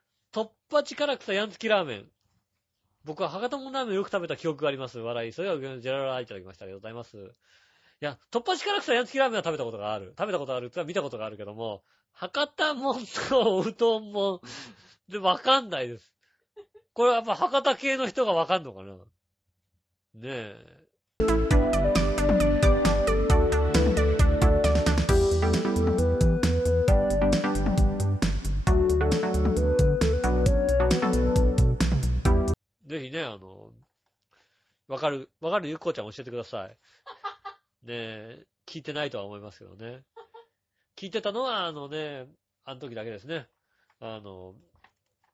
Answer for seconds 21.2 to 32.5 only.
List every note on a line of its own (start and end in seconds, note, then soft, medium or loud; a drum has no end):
21.20 21.35 A3 medium
21.20 21.49 A3 medium
21.20 21.35 C#4 medium
21.20 21.49 C#4 medium
21.20 21.35 E4 medium
21.20 21.49 E4 loud
21.20 21.35 A4 medium
21.20 21.48 A4 loud
21.28 21.44 A1 loud
21.28 21.44 E4 loud
21.28 closed hi-hat medium
21.51 21.66 G1 loud
21.51 23.28 G3 medium
21.51 23.28 B3 medium
21.51 22.19 B3 medium
21.51 21.66 D4 medium
21.51 23.28 D4 medium
21.51 22.19 D4 medium
21.51 22.19 G4 medium
21.51 22.19 B4 medium
21.51 21.86 E5 loud
21.51 kick loud
21.51 closed hi-hat medium
21.73 21.89 G1 loud
21.73 21.88 D5 medium
21.73 closed hi-hat medium
21.84 22.17 D5 loud
21.95 22.11 G1 loud
21.95 22.11 D6 medium
21.95 snare loud
21.95 closed hi-hat medium
22.18 22.34 G1 loud
22.18 22.33 D4 medium
22.18 23.09 D5 loud
22.18 closed hi-hat medium
22.29 mid tom medium
22.40 22.56 G1 loud
22.40 22.56 D5 medium
22.40 closed hi-hat medium
22.63 22.78 G1 loud
22.63 23.14 B3 medium
22.63 23.14 D4 medium
22.63 23.14 G4 medium
22.63 23.14 D5 medium
22.63 22.78 D6 medium
22.63 kick loud
22.63 closed hi-hat medium
22.85 23.01 G1 loud
22.85 23.00 D4 loud
22.85 snare loud
22.85 closed hi-hat medium
23.07 23.23 G1 loud
23.07 23.76 A4 loud
23.07 23.23 D5 medium
23.07 closed hi-hat medium
23.30 23.45 D2 loud
23.30 25.07 D3 medium
23.30 25.07 A3 medium
23.30 23.99 A3 medium
23.30 23.98 D4 medium
23.30 25.07 E4 medium
23.30 25.07 F#4 loud
23.30 23.99 F#4 medium
23.30 23.99 A4 medium
23.30 23.45 D5 medium
23.30 kick loud
23.30 closed hi-hat medium
23.52 23.68 D2 loud
23.52 23.68 D4 medium
23.52 closed hi-hat medium
23.74 23.90 D2 loud
23.74 23.90 E4 medium
23.74 23.96 B4 medium
23.74 snare loud
23.74 closed hi-hat medium
23.86 mid tom medium
23.97 24.13 D2 loud
23.97 24.21 A4 medium
23.97 24.12 D5 medium
23.97 closed hi-hat medium
24.19 24.35 D2 loud
24.19 24.35 D4 medium
24.19 24.86 D5 loud
24.19 kick loud
24.19 closed hi-hat medium
24.42 24.57 D2 medium
24.42 24.93 A3 medium
24.42 24.93 D4 medium
24.42 24.57 E4 medium
24.42 24.93 F#4 medium
24.42 24.93 A4 medium
24.42 kick loud
24.42 closed hi-hat medium
24.64 24.80 D2 loud
24.64 24.79 D5 medium
24.64 snare medium
24.64 closed hi-hat medium
24.75 snare medium
24.86 25.02 D2 loud
24.86 25.02 D4 loud
24.86 snare medium
24.86 closed hi-hat medium
24.98 snare medium
25.09 25.25 E2 loud
25.09 25.35 G3 medium
25.09 25.35 B3 medium
25.09 25.35 E4 medium
25.09 25.35 G4 medium
25.09 25.44 G4 medium
25.09 kick loud
25.09 closed hi-hat medium
25.09 crash medium
25.31 25.55 E2 loud
25.31 closed hi-hat medium
25.42 25.60 G3 medium
25.42 25.60 B3 medium
25.42 25.60 E4 medium
25.42 25.60 G4 medium
25.42 25.75 A4 medium
25.53 snare loud
25.53 closed hi-hat medium
25.65 26.34 G3 medium
25.65 26.34 B3 medium
25.65 26.34 E4 medium
25.65 26.34 G4 medium
25.76 25.92 E2 medium
25.76 26.00 A4 medium
25.76 closed hi-hat medium
25.87 mid tom medium
25.98 26.14 E2 loud
25.98 26.89 B4 loud
25.98 closed hi-hat medium
26.21 26.37 E3 medium
26.21 kick medium
26.21 closed hi-hat medium
26.43 26.59 E2 loud
26.43 snare loud
26.43 closed hi-hat medium
26.65 26.81 E2 medium
26.65 closed hi-hat medium
26.88 27.04 G1 loud
26.88 27.14 G3 medium
26.88 27.14 B3 medium
26.88 27.14 D4 medium
26.88 27.14 G4 medium
26.88 27.55 D5 loud
26.88 kick loud
26.88 closed hi-hat medium
27.10 27.34 G1 loud
27.10 closed hi-hat medium
27.21 27.39 G3 medium
27.21 27.39 B3 medium
27.21 27.39 D4 medium
27.21 27.39 G4 medium
27.32 snare loud
27.32 closed hi-hat medium
27.44 28.13 G3 medium
27.44 28.13 B3 medium
27.44 28.13 D4 medium
27.44 28.13 G4 loud
27.55 27.71 G1 loud
27.55 closed hi-hat medium
27.66 mid tom medium
27.78 27.93 G1 loud
27.78 kick medium
27.78 closed hi-hat medium
28.00 28.16 G2 loud
28.00 closed hi-hat medium
28.22 28.38 G1 loud
28.22 snare loud
28.22 closed hi-hat medium
28.45 28.60 G1 loud
28.45 closed hi-hat medium
28.67 28.83 D2 loud
28.67 28.93 F#3 medium
28.67 28.93 A3 medium
28.67 28.93 D4 medium
28.67 28.93 F#4 medium
28.67 29.02 F#4 medium
28.67 kick loud
28.67 closed hi-hat medium
28.89 29.13 D2 loud
28.89 closed hi-hat medium
29.01 29.18 F#3 medium
29.01 29.18 A3 medium
29.01 29.18 D4 medium
29.01 29.18 F#4 medium
29.01 29.34 A4 medium
29.12 snare loud
29.12 closed hi-hat medium
29.23 29.92 F#3 medium
29.23 29.92 A3 medium
29.23 29.92 D4 medium
29.23 29.92 F#4 medium
29.34 29.50 D2 loud
29.34 29.58 A4 medium
29.34 closed hi-hat medium
29.45 mid tom medium
29.57 29.72 D2 loud
29.57 30.01 B4 loud
29.57 closed hi-hat medium
29.79 29.95 D3 medium
29.79 kick medium
29.79 closed hi-hat medium
30.01 30.17 D2 loud
30.01 30.14 A4 medium
30.01 snare loud
30.01 closed hi-hat medium
30.13 30.48 B4 loud
30.24 30.55 B1 loud
30.24 30.69 F#3 medium
30.24 30.69 B3 medium
30.24 30.69 D4 medium
30.24 30.69 F#4 medium
30.24 closed hi-hat medium
30.46 30.92 C#5 loud
30.46 kick loud
30.46 closed hi-hat medium
30.69 30.92 B1 loud
30.69 closed hi-hat medium
30.80 30.97 F#3 medium
30.80 30.97 B3 medium
30.80 30.97 D4 medium
30.80 30.97 F#4 medium
30.91 31.81 B4 medium
30.91 snare loud
30.91 closed hi-hat medium
31.02 31.71 F#3 medium
31.02 31.71 B3 medium
31.02 31.71 D4 medium
31.02 31.71 A4 medium
31.02 mid tom medium
31.13 31.29 B1 loud
31.13 closed hi-hat medium
31.36 31.51 B1 loud
31.36 kick medium
31.36 closed hi-hat medium
31.58 31.74 B2 loud
31.58 kick medium
31.58 closed hi-hat medium
31.80 31.96 B1 loud
31.80 snare loud
31.80 closed hi-hat medium
31.92 mid tom medium
32.03 32.19 B1 medium
32.03 closed hi-hat medium
32.25 32.41 E2 loud
32.25 32.51 G3 medium
32.25 32.51 B3 medium
32.25 32.51 E4 medium
32.25 32.51 G4 medium
32.25 32.54 G4 medium
32.25 kick loud
32.25 closed hi-hat medium
32.48 32.54 E2 loud
32.48 closed hi-hat medium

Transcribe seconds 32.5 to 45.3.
ぜひね、あの、わかる、わかるゆっこちゃん教えてください。ねえ、聞いてないとは思いますけどね。聞いてたのは、あのね、あの時だけですね。あの、